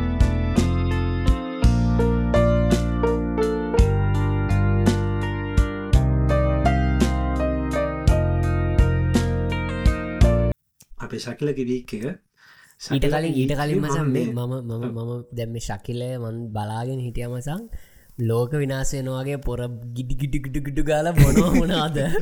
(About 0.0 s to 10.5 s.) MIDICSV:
0, 0, Header, 1, 7, 480
1, 0, Start_track
1, 0, Key_signature, -2, "major"
1, 0, Tempo, 714286
1, 1103, Time_signature, 6, 3, 24, 8
1, 7068, End_track
2, 0, Start_track
2, 0, Title_t, "Grand piano"
2, 0, Program_c, 0, 0
2, 1338, Note_on_c, 0, 70, 90
2, 1571, Note_on_c, 0, 74, 127
2, 1588, Note_off_c, 0, 70, 0
2, 2038, Note_on_c, 0, 70, 103
2, 2073, Note_off_c, 0, 74, 0
2, 2095, Note_off_c, 0, 70, 0
2, 2269, Note_on_c, 0, 69, 101
2, 2511, Note_on_c, 0, 70, 89
2, 2535, Note_off_c, 0, 69, 0
2, 3702, Note_off_c, 0, 70, 0
2, 4236, Note_on_c, 0, 74, 101
2, 4473, Note_on_c, 0, 77, 127
2, 4478, Note_off_c, 0, 74, 0
2, 4922, Note_off_c, 0, 77, 0
2, 4971, Note_on_c, 0, 75, 104
2, 5205, Note_off_c, 0, 75, 0
2, 5211, Note_on_c, 0, 74, 103
2, 5262, Note_off_c, 0, 74, 0
2, 5449, Note_on_c, 0, 75, 95
2, 6609, Note_off_c, 0, 75, 0
2, 6882, Note_on_c, 0, 74, 99
2, 7068, Note_off_c, 0, 74, 0
2, 7068, End_track
3, 0, Start_track
3, 0, Title_t, "Steel-string acoustic guitar"
3, 0, Program_c, 1, 25
3, 0, Note_on_c, 1, 52, 80
3, 0, Note_on_c, 1, 57, 90
3, 0, Note_on_c, 1, 59, 89
3, 0, Note_on_c, 1, 69, 94
3, 0, Note_on_c, 1, 74, 100
3, 124, Note_off_c, 1, 59, 0
3, 132, Note_on_c, 1, 59, 72
3, 137, Note_off_c, 1, 57, 0
3, 139, Note_off_c, 1, 52, 0
3, 140, Note_on_c, 1, 57, 82
3, 142, Note_off_c, 1, 74, 0
3, 143, Note_off_c, 1, 69, 0
3, 146, Note_on_c, 1, 69, 78
3, 150, Note_on_c, 1, 74, 79
3, 373, Note_off_c, 1, 69, 0
3, 374, Note_off_c, 1, 74, 0
3, 377, Note_off_c, 1, 59, 0
3, 377, Note_on_c, 1, 72, 88
3, 380, Note_off_c, 1, 57, 0
3, 381, Note_on_c, 1, 69, 76
3, 383, Note_on_c, 1, 63, 68
3, 385, Note_on_c, 1, 60, 70
3, 388, Note_on_c, 1, 53, 62
3, 849, Note_off_c, 1, 72, 0
3, 857, Note_on_c, 1, 72, 52
3, 861, Note_off_c, 1, 69, 0
3, 863, Note_off_c, 1, 63, 0
3, 864, Note_on_c, 1, 69, 55
3, 865, Note_off_c, 1, 60, 0
3, 872, Note_on_c, 1, 63, 52
3, 892, Note_off_c, 1, 53, 0
3, 1100, Note_off_c, 1, 72, 0
3, 1104, Note_off_c, 1, 69, 0
3, 1108, Note_off_c, 1, 63, 0
3, 6861, Note_on_c, 1, 58, 79
3, 6863, Note_on_c, 1, 65, 90
3, 6867, Note_on_c, 1, 69, 89
3, 6869, Note_on_c, 1, 74, 101
3, 7068, Note_off_c, 1, 58, 0
3, 7068, Note_off_c, 1, 65, 0
3, 7068, Note_off_c, 1, 69, 0
3, 7068, Note_off_c, 1, 74, 0
3, 7068, End_track
4, 0, Start_track
4, 0, Title_t, "Tonewheel organ"
4, 0, Program_c, 2, 16
4, 0, Note_on_c, 2, 69, 60
4, 0, Note_on_c, 2, 76, 57
4, 0, Note_on_c, 2, 86, 70
4, 370, Note_off_c, 2, 69, 0
4, 373, Note_off_c, 2, 76, 0
4, 373, Note_off_c, 2, 86, 0
4, 384, Note_on_c, 2, 69, 58
4, 385, Note_on_c, 2, 77, 53
4, 390, Note_on_c, 2, 87, 71
4, 1097, Note_off_c, 2, 69, 0
4, 1098, Note_off_c, 2, 77, 0
4, 1098, Note_on_c, 2, 62, 68
4, 1099, Note_on_c, 2, 58, 60
4, 1100, Note_off_c, 2, 87, 0
4, 1102, Note_on_c, 2, 53, 69
4, 2528, Note_off_c, 2, 58, 0
4, 2528, Note_off_c, 2, 62, 0
4, 2530, Note_off_c, 2, 53, 0
4, 2538, Note_on_c, 2, 55, 66
4, 2540, Note_on_c, 2, 70, 72
4, 2542, Note_on_c, 2, 65, 60
4, 3968, Note_off_c, 2, 55, 0
4, 3968, Note_off_c, 2, 70, 0
4, 3969, Note_off_c, 2, 65, 0
4, 3999, Note_on_c, 2, 51, 73
4, 3999, Note_on_c, 2, 63, 76
4, 4001, Note_on_c, 2, 60, 66
4, 5415, Note_off_c, 2, 63, 0
4, 5417, Note_off_c, 2, 51, 0
4, 5418, Note_off_c, 2, 60, 0
4, 5423, Note_on_c, 2, 63, 60
4, 5427, Note_on_c, 2, 70, 74
4, 5428, Note_on_c, 2, 53, 70
4, 6848, Note_off_c, 2, 63, 0
4, 6850, Note_off_c, 2, 70, 0
4, 6851, Note_off_c, 2, 53, 0
4, 6871, Note_on_c, 2, 58, 64
4, 6873, Note_on_c, 2, 69, 68
4, 6875, Note_on_c, 2, 62, 74
4, 7068, Note_off_c, 2, 58, 0
4, 7068, Note_off_c, 2, 62, 0
4, 7068, Note_off_c, 2, 69, 0
4, 7068, End_track
5, 0, Start_track
5, 0, Title_t, "Clean electric guitar"
5, 0, Program_c, 3, 27
5, 0, Note_on_c, 3, 52, 78
5, 0, Note_on_c, 3, 59, 64
5, 140, Note_on_c, 3, 62, 57
5, 371, Note_off_c, 3, 52, 0
5, 373, Note_on_c, 3, 53, 78
5, 426, Note_off_c, 3, 59, 0
5, 429, Note_off_c, 3, 62, 0
5, 611, Note_on_c, 3, 69, 63
5, 846, Note_on_c, 3, 60, 58
5, 1088, Note_off_c, 3, 53, 0
5, 1091, Note_on_c, 3, 58, 82
5, 1143, Note_off_c, 3, 60, 0
5, 1336, Note_on_c, 3, 62, 61
5, 1576, Note_on_c, 3, 65, 67
5, 1814, Note_off_c, 3, 62, 0
5, 1817, Note_on_c, 3, 62, 74
5, 2293, Note_off_c, 3, 62, 0
5, 2296, Note_on_c, 3, 62, 66
5, 2534, Note_off_c, 3, 58, 0
5, 2537, Note_on_c, 3, 55, 86
5, 2557, Note_off_c, 3, 69, 0
5, 2784, Note_off_c, 3, 62, 0
5, 2787, Note_on_c, 3, 62, 70
5, 3016, Note_off_c, 3, 65, 0
5, 3018, Note_on_c, 3, 65, 67
5, 3265, Note_off_c, 3, 62, 0
5, 3268, Note_on_c, 3, 62, 78
5, 3514, Note_on_c, 3, 70, 77
5, 3745, Note_off_c, 3, 62, 0
5, 3748, Note_on_c, 3, 62, 68
5, 3997, Note_on_c, 3, 48, 89
5, 4030, Note_off_c, 3, 65, 0
5, 4038, Note_off_c, 3, 70, 0
5, 4229, Note_on_c, 3, 63, 74
5, 4249, Note_off_c, 3, 62, 0
5, 4483, Note_on_c, 3, 67, 66
5, 4712, Note_on_c, 3, 60, 79
5, 4889, Note_off_c, 3, 55, 0
5, 5194, Note_off_c, 3, 63, 0
5, 5197, Note_on_c, 3, 63, 72
5, 5431, Note_off_c, 3, 48, 0
5, 5434, Note_on_c, 3, 53, 93
5, 5482, Note_off_c, 3, 67, 0
5, 5667, Note_off_c, 3, 63, 0
5, 5670, Note_on_c, 3, 63, 67
5, 5911, Note_on_c, 3, 70, 64
5, 5931, Note_off_c, 3, 60, 0
5, 6151, Note_on_c, 3, 58, 69
5, 6397, Note_off_c, 3, 70, 0
5, 6397, Note_on_c, 3, 70, 70
5, 6510, Note_off_c, 3, 70, 0
5, 6510, Note_on_c, 3, 72, 59
5, 6627, Note_off_c, 3, 63, 0
5, 6634, Note_on_c, 3, 63, 61
5, 6860, Note_off_c, 3, 53, 0
5, 6863, Note_off_c, 3, 58, 0
5, 6863, Note_on_c, 3, 58, 85
5, 6915, Note_off_c, 3, 72, 0
5, 6917, Note_off_c, 3, 63, 0
5, 7068, Note_off_c, 3, 58, 0
5, 7068, End_track
6, 0, Start_track
6, 0, Title_t, "Fingered electric bass"
6, 0, Program_c, 4, 33
6, 0, Note_on_c, 4, 28, 100
6, 115, Note_off_c, 4, 28, 0
6, 138, Note_on_c, 4, 28, 87
6, 366, Note_off_c, 4, 28, 0
6, 384, Note_on_c, 4, 29, 94
6, 837, Note_off_c, 4, 29, 0
6, 1102, Note_on_c, 4, 34, 120
6, 1556, Note_off_c, 4, 34, 0
6, 1583, Note_on_c, 4, 34, 98
6, 2518, Note_off_c, 4, 34, 0
6, 2547, Note_on_c, 4, 31, 120
6, 2999, Note_off_c, 4, 31, 0
6, 3026, Note_on_c, 4, 31, 106
6, 3959, Note_off_c, 4, 31, 0
6, 3988, Note_on_c, 4, 36, 121
6, 4440, Note_off_c, 4, 36, 0
6, 4463, Note_on_c, 4, 36, 106
6, 5397, Note_off_c, 4, 36, 0
6, 5427, Note_on_c, 4, 29, 121
6, 5879, Note_off_c, 4, 29, 0
6, 5905, Note_on_c, 4, 29, 103
6, 6837, Note_off_c, 4, 29, 0
6, 6864, Note_on_c, 4, 34, 112
6, 7068, Note_off_c, 4, 34, 0
6, 7068, End_track
7, 0, Start_track
7, 0, Title_t, "Drums"
7, 138, Note_on_c, 9, 36, 93
7, 138, Note_on_c, 9, 42, 49
7, 146, Note_on_c, 9, 38, 33
7, 205, Note_off_c, 9, 36, 0
7, 205, Note_off_c, 9, 42, 0
7, 213, Note_off_c, 9, 38, 0
7, 379, Note_on_c, 9, 42, 87
7, 386, Note_on_c, 9, 38, 100
7, 446, Note_off_c, 9, 42, 0
7, 453, Note_off_c, 9, 38, 0
7, 615, Note_on_c, 9, 42, 42
7, 682, Note_off_c, 9, 42, 0
7, 853, Note_on_c, 9, 42, 60
7, 860, Note_on_c, 9, 36, 89
7, 920, Note_off_c, 9, 42, 0
7, 927, Note_off_c, 9, 36, 0
7, 1100, Note_on_c, 9, 49, 102
7, 1102, Note_on_c, 9, 36, 119
7, 1168, Note_off_c, 9, 49, 0
7, 1169, Note_off_c, 9, 36, 0
7, 1345, Note_on_c, 9, 42, 53
7, 1412, Note_off_c, 9, 42, 0
7, 1586, Note_on_c, 9, 42, 53
7, 1653, Note_off_c, 9, 42, 0
7, 1823, Note_on_c, 9, 42, 101
7, 1830, Note_on_c, 9, 38, 111
7, 1890, Note_off_c, 9, 42, 0
7, 1897, Note_off_c, 9, 38, 0
7, 2062, Note_on_c, 9, 42, 49
7, 2130, Note_off_c, 9, 42, 0
7, 2303, Note_on_c, 9, 42, 66
7, 2370, Note_off_c, 9, 42, 0
7, 2545, Note_on_c, 9, 36, 114
7, 2545, Note_on_c, 9, 42, 90
7, 2613, Note_off_c, 9, 36, 0
7, 2613, Note_off_c, 9, 42, 0
7, 2786, Note_on_c, 9, 42, 53
7, 2853, Note_off_c, 9, 42, 0
7, 3026, Note_on_c, 9, 42, 54
7, 3093, Note_off_c, 9, 42, 0
7, 3268, Note_on_c, 9, 42, 89
7, 3275, Note_on_c, 9, 38, 109
7, 3335, Note_off_c, 9, 42, 0
7, 3342, Note_off_c, 9, 38, 0
7, 3504, Note_on_c, 9, 42, 45
7, 3571, Note_off_c, 9, 42, 0
7, 3745, Note_on_c, 9, 42, 65
7, 3748, Note_on_c, 9, 36, 96
7, 3813, Note_off_c, 9, 42, 0
7, 3815, Note_off_c, 9, 36, 0
7, 3986, Note_on_c, 9, 42, 101
7, 3987, Note_on_c, 9, 36, 126
7, 4053, Note_off_c, 9, 42, 0
7, 4055, Note_off_c, 9, 36, 0
7, 4227, Note_on_c, 9, 42, 52
7, 4294, Note_off_c, 9, 42, 0
7, 4470, Note_on_c, 9, 42, 53
7, 4537, Note_off_c, 9, 42, 0
7, 4706, Note_on_c, 9, 42, 94
7, 4713, Note_on_c, 9, 38, 107
7, 4774, Note_off_c, 9, 42, 0
7, 4781, Note_off_c, 9, 38, 0
7, 4945, Note_on_c, 9, 42, 47
7, 5012, Note_off_c, 9, 42, 0
7, 5182, Note_on_c, 9, 42, 67
7, 5249, Note_off_c, 9, 42, 0
7, 5427, Note_on_c, 9, 36, 126
7, 5427, Note_on_c, 9, 42, 96
7, 5494, Note_off_c, 9, 36, 0
7, 5494, Note_off_c, 9, 42, 0
7, 5665, Note_on_c, 9, 42, 51
7, 5732, Note_off_c, 9, 42, 0
7, 5903, Note_on_c, 9, 42, 50
7, 5904, Note_on_c, 9, 36, 92
7, 5970, Note_off_c, 9, 42, 0
7, 5971, Note_off_c, 9, 36, 0
7, 6143, Note_on_c, 9, 42, 93
7, 6150, Note_on_c, 9, 38, 109
7, 6210, Note_off_c, 9, 42, 0
7, 6217, Note_off_c, 9, 38, 0
7, 6382, Note_on_c, 9, 42, 45
7, 6449, Note_off_c, 9, 42, 0
7, 6623, Note_on_c, 9, 42, 65
7, 6624, Note_on_c, 9, 36, 96
7, 6690, Note_off_c, 9, 42, 0
7, 6691, Note_off_c, 9, 36, 0
7, 6862, Note_on_c, 9, 36, 123
7, 6862, Note_on_c, 9, 42, 97
7, 6930, Note_off_c, 9, 36, 0
7, 6930, Note_off_c, 9, 42, 0
7, 7068, End_track
0, 0, End_of_file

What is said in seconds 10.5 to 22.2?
අපේ ශකිලක වීක් එක ඊට කලින් ඊට කලින් මසම් මේ මම මම මම දැම්ම ශකිලය මන් බලාගෙන හිටිය මසං ලෝක විනාසයනවාගේ පොර ගිඩි ගිඩි ගිඩි ගිඩු ගාල බොන වනාද